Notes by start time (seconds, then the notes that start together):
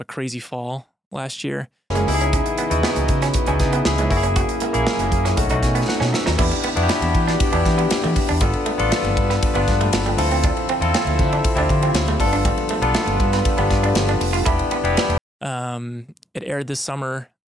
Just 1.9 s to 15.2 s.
Already playing: F#1 E3 F#3 A#3 C#4 E4 G#4 A#4
1.95 G#3 G#4, closed hi-hat
2.07 C#2 C#3 B3 D#4 E4 G4 D#5, muted clean electric guitar stroke, open hi-hat
2.14 G#4
2.20 C#4, closed hi-hat
2.33 C#4, kick, closed hi-hat
2.46 muted clean electric guitar stroke, closed hi-hat
2.58 B3, closed hi-hat
2.70 D#2 B3 D#4 E4 F#4, closed hi-hat
2.83 B3, snare
2.96 C#2, muted clean electric guitar stroke, closed hi-hat
3.08 C#3, kick, closed hi-hat
3.22 C#4, snare, closed hi-hat
3.34 kick, closed hi-hat
3.46 C#2 B3 C#4 D#4 E4 G#4, closed hi-hat
3.59 C#3 D#4 B4, muted clean electric guitar stroke, kick, snare, closed hi-hat
3.73 B3, closed hi-hat
3.85 C#2 G#4 E5, snare
3.98 G#3 E4 C#5, closed hi-hat
4.09 F#1 F#3 A#3 C#4 E4 F#4 G#4 A#4, muted clean electric guitar stroke, kick, open hi-hat
4.17 G#4
4.23 C#4, closed hi-hat
4.36 F#4, kick, closed hi-hat
4.49 muted clean electric guitar stroke, closed hi-hat
4.60 A#3, closed hi-hat
4.73 A#1 A#3 C#4 E4 G#4, closed hi-hat
4.87 A#3, snare
4.99 F#1, muted clean electric guitar stroke, closed hi-hat
5.11 F#2, kick, closed hi-hat
5.25 C#4, snare, closed hi-hat
5.36 B1 A3 B3 C#4 D#4 F#4, kick, closed hi-hat
5.49 B1 A3 C#4 D#4 F#4, closed hi-hat
5.62 B2 G#5, muted clean electric guitar stroke, kick, snare, closed hi-hat
5.75 B3, closed hi-hat
5.88 F#5, snare
6.00 B2 C#4, snare
6.13 E5, muted clean electric guitar stroke, snare
6.26 D#2 D#4, snare
6.38 E2 E3 B3 D4 E4 G4, kick, crash
6.51 muted clean electric guitar stroke, ride
6.63 B3, ride
6.76 F2 B3 D4 E4 F#4, ride
6.83 G4
6.89 B3, snare, ride
7.02 E2, muted clean electric guitar stroke, ride
7.15 E3, kick, ride
7.27 D4, snare, ride
7.40 kick, ride
7.52 E2 B3 D4 E4 G4, ride
7.65 E3, muted clean electric guitar stroke, kick, snare, ride
7.78 B3, ride
7.90 muted fingered electric bass stroke, snare, ride
8.04 E3 A3, ride
8.16 muted clean electric guitar stroke, kick, open hi-hat, ride
8.28 E2 D4, ride
8.40 G1 F3 G3 B3 D4 F4 A4 B4, kick, hi-hat pedal, ride
8.53 muted clean electric guitar stroke, ride
8.66 A3, ride
8.78 A1 B3 D4 F4 A4, ride
8.92 A3, snare, ride
9.04 G1, muted clean electric guitar stroke, ride
9.17 G2, kick, ride
9.30 B3, snare, ride
9.42 kick, ride
9.54 G1 B3 D4 F4 B4, ride
9.68 G2, muted clean electric guitar stroke, kick, snare, ride
9.81 A3, ride
9.92 G1, snare, ride
10.06 G3, ride
10.18 D2 D3 C4 E4 F4 A4 E5, muted clean electric guitar stroke, open hi-hat, ride
10.31 C4, ride
10.43 D4, kick, hi-hat pedal, ride
10.57 muted clean electric guitar stroke, ride
10.69 C4, ride
10.81 E2 C4 E4 F4 A4, ride
10.94 C4, snare, ride
11.06 D2, muted clean electric guitar stroke, ride
11.19 D3, kick, ride
11.32 D4, ride
11.44 kick, ride
11.55 D2 C4 D4 E4 F4 G4, ride
11.69 D3, muted clean electric guitar stroke, kick, ride
11.82 C4, ride
11.94 D2, snare, ride
12.08 A3, ride
12.19 G1 G3 A3 D4 F4 A4 B4, muted clean electric guitar stroke, kick, open hi-hat, ride
12.26 B3
12.33 D4, ride
12.45 G3, kick, hi-hat pedal, ride
12.57 muted clean electric guitar stroke, ride
12.69 A3, ride
12.81 B1 B3 D4 F4 A4, ride
12.94 A3, snare, ride
13.07 G1, muted clean electric guitar stroke, ride
13.20 G2, kick, ride
13.33 B3, snare, ride
13.45 kick, ride
13.57 G1 B3 D4 F4 G4, ride
13.71 G2, muted clean electric guitar stroke, kick, snare, ride
13.83 D4, ride
13.95 G1, snare, ride
14.08 D4, ride
14.21 F1, muted clean electric guitar stroke, open hi-hat, ride
14.33 F4, ride
14.45 E1 E3 B3 D4 E4 G4, kick, hi-hat pedal, ride
14.59 muted clean electric guitar stroke, ride
14.71 B3, ride
14.83 F1 B3 D4 E4 G4, ride
14.97 B3, snare, ride
15.09 E1, muted clean electric guitar stroke, ride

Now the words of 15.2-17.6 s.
Um, it aired this summer.